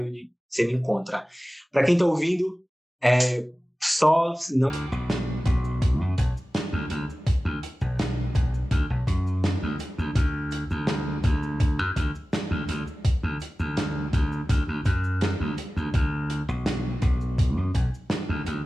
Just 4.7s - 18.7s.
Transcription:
4.70 4.85 D2 loud
4.70 closed hi-hat medium
4.70 cabasa medium
4.92 5.39 B1 loud
4.92 cabasa soft
5.10 snare loud
5.10 closed hi-hat medium
5.10 cabasa soft
5.46 6.01 B1 medium
5.46 kick loud
5.46 closed hi-hat medium
5.46 cabasa medium
5.64 cabasa medium
5.82 kick loud
5.82 closed hi-hat medium
5.82 cabasa soft
6.01 6.14 F#2 loud
6.18 6.32 B1 loud
6.18 kick medium
6.18 closed hi-hat medium
6.18 cabasa medium
6.37 cabasa medium
6.54 snare loud
6.54 closed hi-hat medium
6.54 cabasa soft
6.73 6.86 D2 loud
6.90 7.04 D2 medium
6.90 closed hi-hat medium
6.90 cabasa medium
7.10 cabasa medium
7.26 muted slap bass stroke soft
7.26 kick loud
7.26 closed hi-hat loud
7.26 cabasa medium
7.45 7.58 D2 loud
7.63 closed hi-hat medium
7.63 cabasa medium
7.81 8.28 B1 loud
7.81 cabasa medium
7.99 snare loud
7.99 closed hi-hat loud
7.99 cabasa soft
8.35 8.62 B1 medium
8.35 kick loud
8.35 closed hi-hat medium
8.35 cabasa medium
8.54 cabasa medium
8.71 8.85 D2 loud
8.71 kick loud
8.71 closed hi-hat medium
8.71 cabasa soft
8.90 9.03 B1 medium
9.07 9.54 F#2 medium
9.07 kick medium
9.07 closed hi-hat medium
9.07 cabasa medium
9.27 cabasa medium
9.44 snare loud
9.44 closed hi-hat medium
9.44 cabasa medium
9.63 9.75 D2 medium
9.79 closed hi-hat medium
9.79 cabasa medium
9.98 10.11 D2 medium
9.98 cabasa medium
10.15 10.63 D2 loud
10.15 kick loud
10.15 closed hi-hat loud
10.15 cabasa soft
10.51 closed hi-hat medium
10.51 cabasa medium
10.70 11.17 D2 loud
10.70 cabasa medium
10.87 snare loud
10.87 closed hi-hat medium
10.87 cabasa soft
11.24 11.79 D2 loud
11.24 kick loud
11.24 closed hi-hat medium
11.24 cabasa medium
11.43 cabasa medium
11.60 kick loud
11.60 closed hi-hat loud
11.60 cabasa soft
11.79 11.92 F#2 loud
11.96 12.10 D2 loud
11.96 kick medium
11.96 closed hi-hat medium
11.96 cabasa medium
12.15 cabasa medium
12.33 snare loud
12.33 closed hi-hat medium
12.33 cabasa soft
12.51 12.64 D2 loud
12.68 12.83 D2 medium
12.68 closed hi-hat medium
12.68 cabasa medium
12.87 cabasa medium
13.05 muted slap bass stroke soft
13.05 kick loud
13.05 closed hi-hat medium
13.05 cabasa soft
13.23 13.36 D2 loud
13.40 closed hi-hat medium
13.40 cabasa medium
13.59 14.06 D2 loud
13.59 cabasa medium
13.77 snare loud
13.77 closed hi-hat loud
13.77 cabasa soft
14.13 14.40 D2 loud
14.13 kick loud
14.13 closed hi-hat medium
14.13 cabasa medium
14.32 cabasa medium
14.49 14.63 D2 loud
14.49 kick loud
14.49 closed hi-hat medium
14.49 cabasa soft
14.68 14.81 D2 medium
14.85 15.33 F#2 medium
14.85 kick medium
14.85 closed hi-hat medium
14.85 cabasa medium
15.04 cabasa medium
15.21 snare loud
15.21 closed hi-hat medium
15.21 cabasa soft
15.40 15.53 D2 medium
15.58 closed hi-hat medium
15.58 cabasa medium
15.77 15.89 D2 medium
15.77 cabasa medium
15.94 16.41 D2 loud
15.94 kick loud
15.94 closed hi-hat medium
15.94 cabasa soft
16.30 closed hi-hat medium
16.30 cabasa medium
16.49 16.95 B1 loud
16.49 cabasa medium
16.66 snare loud
16.66 closed hi-hat medium
16.66 cabasa soft
17.02 17.57 B1 loud
17.02 kick loud
17.02 closed hi-hat medium
17.02 cabasa medium
17.21 cabasa medium
17.38 kick loud
17.38 closed hi-hat medium
17.38 cabasa soft
17.57 17.70 F#2 loud
17.74 17.89 B1 loud
17.74 kick medium
17.74 closed hi-hat medium
17.74 cabasa medium
17.94 cabasa medium
18.10 snare loud
18.10 closed hi-hat medium
18.10 cabasa soft
18.29 18.42 D2 loud
18.46 18.61 D2 medium
18.46 closed hi-hat medium
18.46 cabasa medium

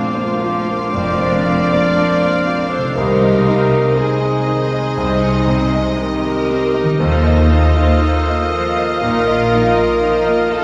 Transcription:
0.00 0.89 A#1 medium
0.00 2.57 A#2 medium
0.00 0.15 C4 medium
0.00 2.91 C4 medium
0.00 0.30 D4 soft
0.00 0.96 D4 medium
0.00 2.62 D4 soft
0.00 2.91 D4 medium
0.00 0.42 F4 medium
0.00 0.90 F4 medium
0.00 0.96 F4 medium
0.00 2.66 F4 soft
0.00 0.15 C5 medium
0.00 2.92 C5 medium
0.00 3.93 F5 medium
0.00 2.92 D6 medium
0.15 0.42 A#3 medium
0.15 0.57 C5 medium
0.42 0.68 F3 medium
0.42 0.84 F4 soft
0.68 0.94 A#3 medium
0.68 1.10 C5 soft
0.94 1.79 F1 medium
0.94 1.79 F2 medium
0.94 1.36 F2 medium
0.94 1.18 C4 medium
0.94 2.70 A#4 medium
0.94 2.69 D5 loud
0.94 2.71 D5 medium
1.21 1.46 D4 medium
1.21 1.61 C5 medium
1.46 1.71 C4 medium
1.46 1.86 F4 soft
1.72 1.96 A#3 medium
1.72 2.11 C5 soft
1.96 2.21 F3 medium
1.96 2.36 D4 soft
2.22 2.46 A#3 medium
2.22 2.61 C5 soft
2.46 2.71 C4 medium
2.46 2.87 F4 soft
2.70 2.96 D4 medium
2.70 2.99 A4 medium
2.70 2.98 C5 medium
2.70 2.95 C5 medium
2.70 2.97 C5 soft
2.78 6.68 C3 medium
2.82 6.72 D#4 medium
2.87 6.77 D#5 medium
2.95 3.80 C2 medium
2.95 4.94 C2 medium
2.95 3.80 C3 medium
2.95 3.20 D#3 medium
2.95 6.84 C4 medium
2.95 6.84 D#4 medium
2.95 3.71 D#4 medium
2.95 3.99 G4 medium
2.95 3.95 A#4 medium
2.95 4.00 A#4 medium
2.95 6.69 C5 medium
2.95 6.70 D#6 medium
3.21 3.47 G#3 medium
3.21 3.62 D#5 soft
3.46 3.71 C4 medium
3.46 3.87 D#4 medium
3.72 3.97 D#4 medium
3.72 4.12 D#5 medium
3.96 4.22 C4 medium
3.96 4.37 D#4 medium
3.96 5.71 D#4 medium
3.96 5.99 G#4 medium
3.96 5.72 G#4 medium
3.96 6.99 D#5 medium
4.22 4.47 G#3 medium
4.22 4.62 D#5 soft
4.47 4.73 D#3 medium
4.47 4.87 D#4 medium
4.72 4.97 G#3 medium
4.72 5.12 D#5 medium
4.97 6.96 C2 medium
4.97 5.82 C2 medium
4.97 5.82 C3 medium
4.97 5.21 C4 medium
5.22 5.63 D#4 medium
5.22 5.49 D#4 medium
5.48 5.89 C3 medium
5.48 5.74 C4 medium
5.74 6.00 G#3 medium
5.74 6.14 D#5 medium
5.98 6.25 D#3 medium
5.98 6.40 D#4 medium
5.98 7.01 G4 medium
5.98 7.00 A#4 medium
5.98 7.01 A#4 medium
6.25 6.51 G#3 medium
6.25 6.65 D#5 soft
6.50 6.76 C4 medium
6.50 6.91 D#4 medium
6.75 7.01 D#4 medium
6.75 7.00 D#5 medium
6.83 10.63 D#3 medium
6.87 10.63 D#4 medium
6.91 10.63 F4 medium
6.96 8.98 D#2 medium
6.96 9.04 C5 medium
6.96 10.63 D#5 medium
7.00 7.85 D#2 medium
7.00 7.24 F3 medium
7.00 10.63 A#3 medium
7.00 7.51 D#4 medium
7.00 10.63 F4 medium
7.00 9.04 A4 medium
7.00 8.99 C5 medium
7.00 10.63 D#5 medium
7.00 10.63 F5 medium
7.00 10.63 D#6 medium
7.25 7.52 A#3 medium
7.25 7.66 D#5 medium
7.51 7.77 D#4 medium
7.51 7.91 F4 medium
7.77 8.02 F4 medium
7.77 8.17 D#5 medium
8.02 8.42 D#4 medium
8.02 8.27 D#4 medium
8.28 8.53 A#3 medium
8.28 8.68 D#5 medium
8.52 8.78 F3 medium
8.52 8.92 F4 soft
8.76 9.04 A#3 medium
8.76 9.17 D#5 medium
9.01 9.86 A#1 medium
9.01 9.42 A#2 medium
9.01 9.86 A#2 medium
9.01 9.27 D#4 medium
9.01 10.51 F4 loud
9.01 10.49 A#4 medium
9.01 10.52 A#4 medium
9.26 9.53 F4 medium
9.26 9.66 D#5 medium
9.52 9.78 D#4 medium
9.52 9.92 F4 medium
9.76 10.03 A#3 medium
9.76 10.16 D#5 medium
10.01 10.28 F3 medium
10.01 10.41 D#4 medium
10.25 10.53 A#3 medium
10.25 10.63 D#5 medium
10.50 10.63 F4 medium
10.50 10.63 A4 medium
10.55 10.63 D#4 medium

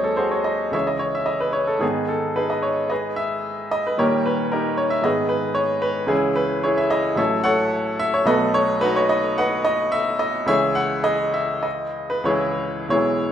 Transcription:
0.00 0.69 D#2 soft
0.00 0.69 F#3 soft
0.00 0.70 G#3 soft
0.00 0.70 C4 soft
0.00 0.17 G#4 medium
0.00 0.18 A4 medium
0.00 0.17 C5 medium
0.00 0.31 C#5 medium
0.00 0.44 D#5 medium
0.17 0.31 F#4 medium
0.17 0.31 G#4 medium
0.17 0.31 C5 medium
0.31 0.46 C#5 medium
0.44 0.73 D#5 medium
0.71 1.77 C#2 soft
0.71 1.78 E3 soft
0.71 1.78 G#3 soft
0.71 1.79 C#4 soft
0.71 0.87 G#4 medium
0.71 0.87 C#5 medium
0.71 0.87 E5 medium
0.87 1.01 D#5 medium
0.99 1.13 C#5 medium
1.15 1.28 E5 medium
1.26 1.40 D#5 medium
1.40 1.54 B4 medium
1.53 1.67 C#5 medium
1.67 1.82 A4 medium
1.79 3.95 G#2 soft
1.79 3.96 D#3 soft
1.79 3.96 G#3 soft
1.79 2.07 B3 medium
1.79 2.07 D#4 medium
1.79 2.09 G#4 medium
2.08 2.36 A4 medium
2.36 2.49 D#4 medium
2.36 2.50 G#4 medium
2.36 2.50 B4 medium
2.50 2.63 D#5 medium
2.63 2.90 C#5 medium
2.90 3.16 G#4 medium
2.90 3.16 B4 medium
2.90 3.17 D#5 medium
3.16 3.73 E5 medium
3.71 3.86 D#5 medium
3.87 4.01 B4 medium
3.97 5.01 A#2 medium
3.97 5.01 D#3 soft
3.97 5.01 G3 soft
3.97 5.02 A#3 soft
3.97 4.25 G4 medium
3.97 4.25 A#4 medium
3.97 4.27 C#5 medium
4.26 4.53 B4 medium
4.52 4.78 D#4 medium
4.52 4.78 G4 medium
4.52 4.79 A#4 medium
4.77 4.92 C#5 medium
4.90 5.04 E5 medium
5.02 6.06 G#2 soft
5.02 6.07 D#3 soft
5.02 6.07 G#3 soft
5.02 6.08 B3 soft
5.02 5.29 G#4 medium
5.02 5.27 B4 medium
5.02 5.30 D#5 medium
5.29 5.56 B4 medium
5.55 5.83 C#5 medium
5.82 6.10 B4 medium
6.06 7.13 C#2 medium
6.06 7.14 E3 medium
6.06 7.14 G#3 soft
6.06 6.35 C#4 medium
6.06 6.35 E4 medium
6.06 6.37 G#4 medium
6.36 6.64 B4 medium
6.63 6.78 E4 medium
6.63 6.78 G#4 medium
6.63 6.78 C#5 medium
6.78 6.91 E5 medium
6.90 7.18 D#5 medium
7.15 8.24 A1 medium
7.15 8.24 F#3 soft
7.15 8.25 A3 soft
7.15 8.26 E4 soft
7.15 7.43 A4 medium
7.15 7.43 C#5 medium
7.15 7.45 E5 medium
7.44 7.97 A4 medium
7.44 7.97 C#5 medium
7.44 8.00 F#5 medium
7.99 8.14 E5 loud
8.14 8.29 C#5 medium
8.25 10.44 B1 medium
8.25 10.44 F#3 medium
8.25 10.44 A3 soft
8.25 10.45 B3 soft
8.25 8.54 A4 medium
8.25 8.54 B4 medium
8.25 8.56 D#5 loud
8.54 8.83 C#5 medium
8.81 8.96 D#4 medium
8.81 8.96 F#4 medium
8.81 8.97 B4 medium
8.96 9.11 C#5 medium
9.09 9.38 D#5 medium
9.38 9.65 B4 medium
9.38 9.63 D#5 medium
9.38 9.66 F#5 medium
9.65 9.93 D#5 medium
9.92 10.21 E5 medium
10.19 10.49 D#5 medium
10.46 12.21 C#2 medium
10.46 12.22 E3 soft
10.46 12.22 G#3 soft
10.46 10.75 G#4 medium
10.46 10.75 C#5 medium
10.46 10.77 E5 loud
10.75 11.05 F#5 medium
11.04 11.32 G#4 medium
11.04 11.34 D#5 medium
11.34 11.64 E5 medium
11.63 12.10 D#5 medium
12.10 12.27 B4 medium
12.24 12.88 C#2 medium
12.24 12.88 E3 soft
12.24 12.89 G#3 soft
12.24 12.88 E4 medium
12.24 12.88 G#4 medium
12.24 12.89 C#5 medium
12.89 13.31 B1 soft
12.89 13.31 E3 soft
12.89 13.31 G#3 soft
12.89 13.31 B3 soft
12.89 13.31 E4 medium
12.89 13.31 G#4 medium
12.89 13.31 C#5 medium

